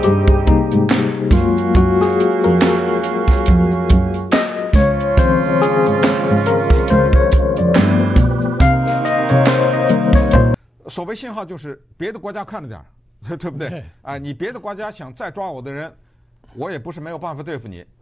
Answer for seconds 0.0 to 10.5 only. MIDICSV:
0, 0, Header, 1, 6, 480
1, 0, Start_track
1, 0, Tempo, 857143
1, 978, Time_signature, 4, 2, 24, 8
1, 5905, End_track
2, 0, Start_track
2, 0, Title_t, "Tine electric piano"
2, 0, Program_c, 0, 4
2, 0, Control_c, 0, 64, 127
2, 0, Note_on_c, 0, 48, 52
2, 0, Note_on_c, 0, 55, 46
2, 0, Note_on_c, 0, 58, 59
2, 0, Note_on_c, 0, 68, 83
2, 0, Note_on_c, 0, 72, 98
2, 23, Note_on_c, 0, 67, 86
2, 262, Note_off_c, 0, 48, 0
2, 262, Note_on_c, 0, 48, 49
2, 263, Note_off_c, 0, 55, 0
2, 263, Note_on_c, 0, 55, 43
2, 264, Note_off_c, 0, 58, 0
2, 264, Note_on_c, 0, 58, 53
2, 264, Note_on_c, 0, 63, 86
2, 268, Note_off_c, 0, 67, 0
2, 478, Note_off_c, 0, 48, 0
2, 478, Note_off_c, 0, 55, 0
2, 479, Note_off_c, 0, 58, 0
2, 738, Note_on_c, 0, 54, 54
2, 741, Note_on_c, 0, 56, 52
2, 744, Note_on_c, 0, 58, 59
2, 744, Note_on_c, 0, 65, 85
2, 745, Control_c, 0, 64, 0
2, 747, Note_off_c, 0, 68, 0
2, 748, Note_off_c, 0, 72, 0
2, 756, Note_off_c, 0, 63, 0
2, 856, Control_c, 0, 64, 127
2, 989, Note_off_c, 0, 65, 0
2, 989, Note_on_c, 0, 66, 89
2, 1114, Note_off_c, 0, 66, 0
2, 1128, Note_on_c, 0, 68, 82
2, 1346, Note_off_c, 0, 68, 0
2, 1368, Note_on_c, 0, 70, 74
2, 1436, Note_off_c, 0, 54, 0
2, 1437, Note_off_c, 0, 56, 0
2, 1439, Note_off_c, 0, 58, 0
2, 1586, Note_off_c, 0, 70, 0
2, 2422, Note_on_c, 0, 75, 101
2, 2663, Note_on_c, 0, 73, 107
2, 2666, Control_c, 0, 64, 0
2, 2667, Note_off_c, 0, 75, 0
2, 2756, Control_c, 0, 64, 127
2, 2884, Note_off_c, 0, 73, 0
2, 2900, Note_on_c, 0, 51, 54
2, 2904, Note_on_c, 0, 53, 50
2, 2905, Note_on_c, 0, 72, 108
2, 2907, Note_on_c, 0, 60, 63
2, 3145, Note_on_c, 0, 68, 98
2, 3149, Note_off_c, 0, 72, 0
2, 3597, Note_off_c, 0, 51, 0
2, 3599, Note_off_c, 0, 53, 0
2, 3600, Note_off_c, 0, 60, 0
2, 3600, Note_off_c, 0, 68, 0
2, 3622, Note_on_c, 0, 70, 84
2, 3866, Note_on_c, 0, 72, 94
2, 3867, Note_off_c, 0, 70, 0
2, 4006, Note_off_c, 0, 72, 0
2, 4008, Note_on_c, 0, 73, 88
2, 4246, Note_on_c, 0, 74, 72
2, 4250, Note_off_c, 0, 73, 0
2, 4344, Note_on_c, 0, 53, 62
2, 4345, Control_c, 0, 64, 0
2, 4348, Note_on_c, 0, 57, 58
2, 4349, Note_on_c, 0, 59, 73
2, 4443, Control_c, 0, 64, 127
2, 4466, Note_off_c, 0, 74, 0
2, 4799, Note_off_c, 0, 53, 0
2, 4801, Note_off_c, 0, 57, 0
2, 4802, Note_off_c, 0, 59, 0
2, 4824, Note_on_c, 0, 77, 109
2, 4826, Control_c, 0, 64, 0
2, 4909, Control_c, 0, 64, 127
2, 5068, Note_off_c, 0, 77, 0
2, 5068, Note_on_c, 0, 75, 107
2, 5206, Note_off_c, 0, 75, 0
2, 5206, Note_on_c, 0, 73, 88
2, 5306, Note_off_c, 0, 73, 0
2, 5309, Note_on_c, 0, 72, 92
2, 5434, Note_off_c, 0, 72, 0
2, 5452, Note_on_c, 0, 75, 82
2, 5540, Note_on_c, 0, 51, 57
2, 5542, Note_on_c, 0, 55, 53
2, 5545, Note_on_c, 0, 58, 70
2, 5686, Note_on_c, 0, 73, 86
2, 5692, Note_off_c, 0, 75, 0
2, 5785, Note_off_c, 0, 73, 0
2, 5787, Note_on_c, 0, 72, 94
2, 5905, Note_off_c, 0, 51, 0
2, 5905, Note_off_c, 0, 55, 0
2, 5905, Note_off_c, 0, 58, 0
2, 5905, Note_off_c, 0, 72, 0
2, 5905, End_track
3, 0, Start_track
3, 0, Title_t, "Horn section"
3, 0, Program_c, 1, 61
3, 0, Note_on_c, 1, 55, 74
3, 0, Note_on_c, 1, 60, 60
3, 0, Note_on_c, 1, 63, 67
3, 0, Note_on_c, 1, 67, 80
3, 475, Note_off_c, 1, 55, 0
3, 475, Note_off_c, 1, 60, 0
3, 475, Note_off_c, 1, 67, 0
3, 476, Note_off_c, 1, 63, 0
3, 738, Note_on_c, 1, 54, 67
3, 738, Note_on_c, 1, 58, 68
3, 738, Note_on_c, 1, 66, 73
3, 739, Note_on_c, 1, 61, 67
3, 2396, Note_off_c, 1, 54, 0
3, 2396, Note_off_c, 1, 58, 0
3, 2396, Note_off_c, 1, 61, 0
3, 2396, Note_off_c, 1, 66, 0
3, 2660, Note_on_c, 1, 61, 70
3, 2660, Note_on_c, 1, 65, 70
3, 2661, Note_on_c, 1, 53, 69
3, 4077, Note_off_c, 1, 53, 0
3, 4077, Note_off_c, 1, 61, 0
3, 4077, Note_off_c, 1, 65, 0
3, 4336, Note_on_c, 1, 52, 64
3, 4336, Note_on_c, 1, 64, 70
3, 4337, Note_on_c, 1, 57, 57
3, 4337, Note_on_c, 1, 60, 66
3, 4573, Note_off_c, 1, 52, 0
3, 4573, Note_off_c, 1, 57, 0
3, 4573, Note_off_c, 1, 60, 0
3, 4573, Note_off_c, 1, 64, 0
3, 4816, Note_on_c, 1, 58, 64
3, 4817, Note_on_c, 1, 51, 76
3, 4817, Note_on_c, 1, 60, 73
3, 4817, Note_on_c, 1, 63, 83
3, 5905, Note_off_c, 1, 51, 0
3, 5905, Note_off_c, 1, 58, 0
3, 5905, Note_off_c, 1, 60, 0
3, 5905, Note_off_c, 1, 63, 0
3, 5905, End_track
4, 0, Start_track
4, 0, Title_t, "Tonewheel organ"
4, 0, Program_c, 2, 16
4, 2896, Note_on_c, 2, 49, 63
4, 2896, Note_on_c, 2, 65, 68
4, 2897, Note_on_c, 2, 56, 52
4, 4323, Note_off_c, 2, 49, 0
4, 4323, Note_off_c, 2, 56, 0
4, 4323, Note_off_c, 2, 65, 0
4, 4339, Note_on_c, 2, 67, 73
4, 4341, Note_on_c, 2, 53, 66
4, 4342, Note_on_c, 2, 71, 55
4, 4813, Note_on_c, 2, 48, 61
4, 4814, Note_off_c, 2, 67, 0
4, 4814, Note_on_c, 2, 63, 69
4, 4815, Note_off_c, 2, 53, 0
4, 4815, Note_off_c, 2, 71, 0
4, 4815, Note_on_c, 2, 58, 60
4, 5905, Note_off_c, 2, 48, 0
4, 5905, Note_off_c, 2, 58, 0
4, 5905, Note_off_c, 2, 63, 0
4, 5905, End_track
5, 0, Start_track
5, 0, Title_t, "Cello"
5, 0, Program_c, 3, 42
5, 33, Note_on_c, 3, 43, 92
5, 239, Note_off_c, 3, 43, 0
5, 408, Note_on_c, 3, 44, 75
5, 493, Note_off_c, 3, 44, 0
5, 740, Note_on_c, 3, 42, 82
5, 952, Note_off_c, 3, 42, 0
5, 986, Note_on_c, 3, 42, 91
5, 1195, Note_off_c, 3, 42, 0
5, 1374, Note_on_c, 3, 41, 79
5, 1792, Note_off_c, 3, 41, 0
5, 1956, Note_on_c, 3, 41, 93
5, 2161, Note_off_c, 3, 41, 0
5, 2193, Note_on_c, 3, 42, 93
5, 2310, Note_off_c, 3, 42, 0
5, 2658, Note_on_c, 3, 37, 89
5, 3207, Note_off_c, 3, 37, 0
5, 3292, Note_on_c, 3, 44, 50
5, 3360, Note_off_c, 3, 44, 0
5, 3394, Note_on_c, 3, 44, 43
5, 3490, Note_off_c, 3, 44, 0
5, 3531, Note_on_c, 3, 44, 91
5, 3738, Note_off_c, 3, 44, 0
5, 3872, Note_on_c, 3, 37, 99
5, 4079, Note_off_c, 3, 37, 0
5, 4251, Note_on_c, 3, 41, 80
5, 4335, Note_off_c, 3, 41, 0
5, 4352, Note_on_c, 3, 43, 96
5, 4559, Note_off_c, 3, 43, 0
5, 4578, Note_on_c, 3, 47, 81
5, 4791, Note_off_c, 3, 47, 0
5, 4823, Note_on_c, 3, 48, 105
5, 5034, Note_off_c, 3, 48, 0
5, 5213, Note_on_c, 3, 48, 89
5, 5632, Note_off_c, 3, 48, 0
5, 5795, Note_on_c, 3, 46, 124
5, 5905, Note_off_c, 3, 46, 0
5, 5905, End_track
6, 0, Start_track
6, 0, Title_t, "Drums"
6, 17, Note_on_c, 9, 42, 61
6, 22, Note_on_c, 9, 82, 59
6, 73, Note_off_c, 9, 42, 0
6, 78, Note_off_c, 9, 82, 0
6, 155, Note_on_c, 9, 36, 98
6, 157, Note_on_c, 9, 82, 42
6, 211, Note_off_c, 9, 36, 0
6, 213, Note_off_c, 9, 82, 0
6, 263, Note_on_c, 9, 42, 63
6, 266, Note_on_c, 9, 36, 95
6, 319, Note_off_c, 9, 42, 0
6, 322, Note_off_c, 9, 36, 0
6, 400, Note_on_c, 9, 42, 34
6, 401, Note_on_c, 9, 82, 45
6, 456, Note_off_c, 9, 42, 0
6, 457, Note_off_c, 9, 82, 0
6, 499, Note_on_c, 9, 26, 50
6, 499, Note_on_c, 9, 82, 50
6, 500, Note_on_c, 9, 42, 60
6, 509, Note_on_c, 9, 38, 105
6, 509, Note_on_c, 9, 39, 86
6, 555, Note_off_c, 9, 26, 0
6, 555, Note_off_c, 9, 82, 0
6, 556, Note_off_c, 9, 42, 0
6, 565, Note_off_c, 9, 38, 0
6, 565, Note_off_c, 9, 39, 0
6, 638, Note_on_c, 9, 82, 46
6, 694, Note_off_c, 9, 82, 0
6, 733, Note_on_c, 9, 36, 93
6, 739, Note_on_c, 9, 42, 66
6, 749, Note_on_c, 9, 38, 34
6, 789, Note_off_c, 9, 36, 0
6, 795, Note_off_c, 9, 42, 0
6, 805, Note_off_c, 9, 38, 0
6, 876, Note_on_c, 9, 82, 49
6, 885, Note_on_c, 9, 42, 35
6, 932, Note_off_c, 9, 82, 0
6, 941, Note_off_c, 9, 42, 0
6, 976, Note_on_c, 9, 82, 68
6, 979, Note_on_c, 9, 36, 102
6, 986, Note_on_c, 9, 42, 70
6, 1032, Note_off_c, 9, 82, 0
6, 1035, Note_off_c, 9, 36, 0
6, 1042, Note_off_c, 9, 42, 0
6, 1121, Note_on_c, 9, 82, 47
6, 1126, Note_on_c, 9, 38, 33
6, 1177, Note_off_c, 9, 82, 0
6, 1182, Note_off_c, 9, 38, 0
6, 1233, Note_on_c, 9, 42, 65
6, 1289, Note_off_c, 9, 42, 0
6, 1357, Note_on_c, 9, 82, 38
6, 1366, Note_on_c, 9, 42, 36
6, 1413, Note_off_c, 9, 82, 0
6, 1422, Note_off_c, 9, 42, 0
6, 1459, Note_on_c, 9, 42, 68
6, 1462, Note_on_c, 9, 26, 66
6, 1462, Note_on_c, 9, 82, 69
6, 1466, Note_on_c, 9, 39, 83
6, 1467, Note_on_c, 9, 38, 125
6, 1515, Note_off_c, 9, 42, 0
6, 1518, Note_off_c, 9, 26, 0
6, 1518, Note_off_c, 9, 82, 0
6, 1522, Note_off_c, 9, 39, 0
6, 1523, Note_off_c, 9, 38, 0
6, 1598, Note_on_c, 9, 82, 41
6, 1654, Note_off_c, 9, 82, 0
6, 1700, Note_on_c, 9, 42, 71
6, 1700, Note_on_c, 9, 82, 47
6, 1756, Note_off_c, 9, 42, 0
6, 1756, Note_off_c, 9, 82, 0
6, 1835, Note_on_c, 9, 36, 79
6, 1838, Note_on_c, 9, 42, 32
6, 1845, Note_on_c, 9, 38, 34
6, 1845, Note_on_c, 9, 82, 49
6, 1891, Note_off_c, 9, 36, 0
6, 1894, Note_off_c, 9, 42, 0
6, 1901, Note_off_c, 9, 38, 0
6, 1901, Note_off_c, 9, 82, 0
6, 1937, Note_on_c, 9, 42, 64
6, 1945, Note_on_c, 9, 82, 66
6, 1949, Note_on_c, 9, 36, 81
6, 1993, Note_off_c, 9, 42, 0
6, 2001, Note_off_c, 9, 82, 0
6, 2005, Note_off_c, 9, 36, 0
6, 2079, Note_on_c, 9, 82, 45
6, 2135, Note_off_c, 9, 82, 0
6, 2181, Note_on_c, 9, 42, 71
6, 2185, Note_on_c, 9, 36, 95
6, 2237, Note_off_c, 9, 42, 0
6, 2241, Note_off_c, 9, 36, 0
6, 2318, Note_on_c, 9, 42, 32
6, 2323, Note_on_c, 9, 82, 47
6, 2374, Note_off_c, 9, 42, 0
6, 2379, Note_off_c, 9, 82, 0
6, 2416, Note_on_c, 9, 42, 67
6, 2423, Note_on_c, 9, 26, 49
6, 2423, Note_on_c, 9, 82, 47
6, 2425, Note_on_c, 9, 38, 112
6, 2425, Note_on_c, 9, 39, 96
6, 2472, Note_off_c, 9, 42, 0
6, 2479, Note_off_c, 9, 26, 0
6, 2479, Note_off_c, 9, 82, 0
6, 2481, Note_off_c, 9, 38, 0
6, 2481, Note_off_c, 9, 39, 0
6, 2560, Note_on_c, 9, 82, 50
6, 2616, Note_off_c, 9, 82, 0
6, 2651, Note_on_c, 9, 36, 95
6, 2656, Note_on_c, 9, 42, 63
6, 2666, Note_on_c, 9, 38, 42
6, 2707, Note_off_c, 9, 36, 0
6, 2712, Note_off_c, 9, 42, 0
6, 2722, Note_off_c, 9, 38, 0
6, 2796, Note_on_c, 9, 82, 46
6, 2802, Note_on_c, 9, 42, 35
6, 2852, Note_off_c, 9, 82, 0
6, 2858, Note_off_c, 9, 42, 0
6, 2897, Note_on_c, 9, 36, 107
6, 2900, Note_on_c, 9, 82, 64
6, 2904, Note_on_c, 9, 42, 77
6, 2953, Note_off_c, 9, 36, 0
6, 2956, Note_off_c, 9, 82, 0
6, 2960, Note_off_c, 9, 42, 0
6, 3043, Note_on_c, 9, 82, 50
6, 3099, Note_off_c, 9, 82, 0
6, 3152, Note_on_c, 9, 42, 59
6, 3208, Note_off_c, 9, 42, 0
6, 3279, Note_on_c, 9, 82, 40
6, 3283, Note_on_c, 9, 42, 36
6, 3335, Note_off_c, 9, 82, 0
6, 3339, Note_off_c, 9, 42, 0
6, 3375, Note_on_c, 9, 42, 76
6, 3381, Note_on_c, 9, 26, 66
6, 3381, Note_on_c, 9, 82, 61
6, 3382, Note_on_c, 9, 39, 96
6, 3383, Note_on_c, 9, 38, 116
6, 3431, Note_off_c, 9, 42, 0
6, 3437, Note_off_c, 9, 26, 0
6, 3437, Note_off_c, 9, 82, 0
6, 3438, Note_off_c, 9, 39, 0
6, 3439, Note_off_c, 9, 38, 0
6, 3518, Note_on_c, 9, 82, 50
6, 3574, Note_off_c, 9, 82, 0
6, 3614, Note_on_c, 9, 82, 41
6, 3617, Note_on_c, 9, 42, 74
6, 3670, Note_off_c, 9, 82, 0
6, 3673, Note_off_c, 9, 42, 0
6, 3753, Note_on_c, 9, 36, 93
6, 3754, Note_on_c, 9, 42, 35
6, 3760, Note_on_c, 9, 82, 50
6, 3761, Note_on_c, 9, 38, 35
6, 3809, Note_off_c, 9, 36, 0
6, 3810, Note_off_c, 9, 42, 0
6, 3816, Note_off_c, 9, 82, 0
6, 3817, Note_off_c, 9, 38, 0
6, 3852, Note_on_c, 9, 42, 66
6, 3858, Note_on_c, 9, 82, 57
6, 3908, Note_off_c, 9, 42, 0
6, 3914, Note_off_c, 9, 82, 0
6, 3993, Note_on_c, 9, 36, 92
6, 3994, Note_on_c, 9, 82, 43
6, 4049, Note_off_c, 9, 36, 0
6, 4050, Note_off_c, 9, 82, 0
6, 4097, Note_on_c, 9, 42, 70
6, 4103, Note_on_c, 9, 36, 92
6, 4153, Note_off_c, 9, 42, 0
6, 4159, Note_off_c, 9, 36, 0
6, 4237, Note_on_c, 9, 42, 35
6, 4237, Note_on_c, 9, 82, 53
6, 4293, Note_off_c, 9, 42, 0
6, 4293, Note_off_c, 9, 82, 0
6, 4336, Note_on_c, 9, 42, 65
6, 4337, Note_on_c, 9, 26, 50
6, 4337, Note_on_c, 9, 82, 55
6, 4345, Note_on_c, 9, 38, 105
6, 4345, Note_on_c, 9, 39, 89
6, 4392, Note_off_c, 9, 42, 0
6, 4393, Note_off_c, 9, 26, 0
6, 4393, Note_off_c, 9, 82, 0
6, 4401, Note_off_c, 9, 38, 0
6, 4401, Note_off_c, 9, 39, 0
6, 4475, Note_on_c, 9, 82, 54
6, 4531, Note_off_c, 9, 82, 0
6, 4571, Note_on_c, 9, 36, 105
6, 4577, Note_on_c, 9, 42, 70
6, 4627, Note_off_c, 9, 36, 0
6, 4633, Note_off_c, 9, 42, 0
6, 4712, Note_on_c, 9, 82, 48
6, 4768, Note_off_c, 9, 82, 0
6, 4815, Note_on_c, 9, 82, 70
6, 4817, Note_on_c, 9, 36, 105
6, 4825, Note_on_c, 9, 42, 81
6, 4871, Note_off_c, 9, 82, 0
6, 4873, Note_off_c, 9, 36, 0
6, 4881, Note_off_c, 9, 42, 0
6, 4958, Note_on_c, 9, 82, 47
6, 4964, Note_on_c, 9, 38, 36
6, 5014, Note_off_c, 9, 82, 0
6, 5020, Note_off_c, 9, 38, 0
6, 5071, Note_on_c, 9, 42, 63
6, 5127, Note_off_c, 9, 42, 0
6, 5194, Note_on_c, 9, 82, 41
6, 5203, Note_on_c, 9, 42, 37
6, 5250, Note_off_c, 9, 82, 0
6, 5259, Note_off_c, 9, 42, 0
6, 5295, Note_on_c, 9, 42, 71
6, 5296, Note_on_c, 9, 26, 60
6, 5296, Note_on_c, 9, 82, 68
6, 5302, Note_on_c, 9, 39, 90
6, 5303, Note_on_c, 9, 38, 127
6, 5351, Note_off_c, 9, 42, 0
6, 5352, Note_off_c, 9, 26, 0
6, 5352, Note_off_c, 9, 82, 0
6, 5358, Note_off_c, 9, 39, 0
6, 5359, Note_off_c, 9, 38, 0
6, 5434, Note_on_c, 9, 82, 51
6, 5490, Note_off_c, 9, 82, 0
6, 5536, Note_on_c, 9, 82, 44
6, 5539, Note_on_c, 9, 42, 71
6, 5592, Note_off_c, 9, 82, 0
6, 5595, Note_off_c, 9, 42, 0
6, 5673, Note_on_c, 9, 36, 97
6, 5676, Note_on_c, 9, 42, 36
6, 5677, Note_on_c, 9, 82, 47
6, 5683, Note_on_c, 9, 38, 35
6, 5729, Note_off_c, 9, 36, 0
6, 5732, Note_off_c, 9, 42, 0
6, 5733, Note_off_c, 9, 82, 0
6, 5739, Note_off_c, 9, 38, 0
6, 5774, Note_on_c, 9, 42, 64
6, 5779, Note_on_c, 9, 82, 69
6, 5787, Note_on_c, 9, 36, 93
6, 5830, Note_off_c, 9, 42, 0
6, 5835, Note_off_c, 9, 82, 0
6, 5843, Note_off_c, 9, 36, 0
6, 5905, End_track
0, 0, End_of_file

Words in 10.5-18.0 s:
所谓信号就是，别的国家看着点儿，对不对？啊，你别的国家想再抓我的人，我也不是没有办法对付你。